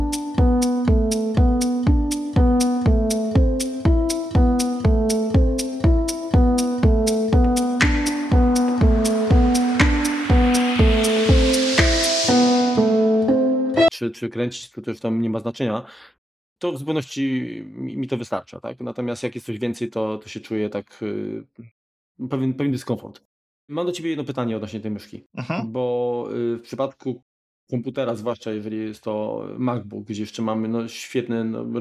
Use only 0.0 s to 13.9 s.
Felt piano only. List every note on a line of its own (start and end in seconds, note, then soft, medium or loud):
0.00 0.30 D4 medium
0.38 0.79 B3 medium
0.88 1.29 A3 medium
1.37 1.78 B3 medium
1.87 2.28 D4 medium
2.37 2.78 B3 medium
2.86 3.27 A3 medium
3.35 3.76 C4 medium
3.85 4.26 E4 medium
4.35 4.76 B3 medium
4.84 5.25 A3 medium
5.34 5.75 C4 medium
5.84 6.25 E4 medium
6.34 6.74 B3 medium
6.84 7.24 A3 medium
7.33 7.74 B3 medium
7.83 8.23 D4 medium
8.33 8.73 B3 medium
8.82 9.23 A3 medium
9.31 9.71 B3 medium
9.80 10.21 D4 medium
10.30 10.71 B3 loud
10.80 11.20 A3 medium
11.29 11.70 C4 medium
11.78 12.19 E4 medium
12.28 12.69 B3 loud
12.77 13.18 A3 medium
13.28 13.69 C4 medium
13.77 13.88 E4 medium